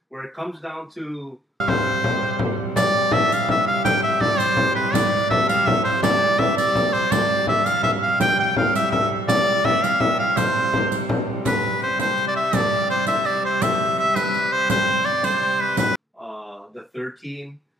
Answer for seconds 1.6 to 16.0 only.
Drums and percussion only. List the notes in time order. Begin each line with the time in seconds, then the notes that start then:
1.68 frame drum
2.04 frame drum
2.39 frame drum
2.58 frame drum
2.76 riq, frame drum
3.11 frame drum
3.32 riq
3.48 frame drum
3.85 riq, frame drum
4.21 frame drum
4.40 riq
4.57 frame drum
4.94 riq, frame drum
5.31 frame drum
5.49 riq
5.67 frame drum
6.03 riq, frame drum
6.21 frame drum
6.39 frame drum
6.57 riq, frame drum
6.75 riq, frame drum
6.94 riq
7.12 riq, frame drum
7.47 frame drum
7.66 riq
7.83 frame drum
8.20 riq, frame drum
8.56 frame drum
8.75 riq
8.92 frame drum
9.28 riq, frame drum
9.65 frame drum
9.84 riq
10.00 frame drum
10.37 riq, frame drum
10.56 frame drum
10.73 frame drum
10.92 riq
11.09 frame drum
11.45 riq, frame drum
11.81 riq, frame drum
11.99 riq, frame drum
12.18 riq
12.36 frame drum
12.53 riq, frame drum
12.90 riq, frame drum
13.07 riq, frame drum
13.25 riq
13.44 frame drum
13.62 riq, frame drum
13.98 riq, frame drum
14.16 riq, frame drum
14.34 riq
14.52 frame drum
14.70 riq, frame drum
14.87 frame drum
15.05 riq, frame drum
15.23 riq, frame drum
15.41 frame drum
15.59 riq, frame drum
15.77 riq, frame drum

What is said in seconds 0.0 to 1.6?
Where it comes down to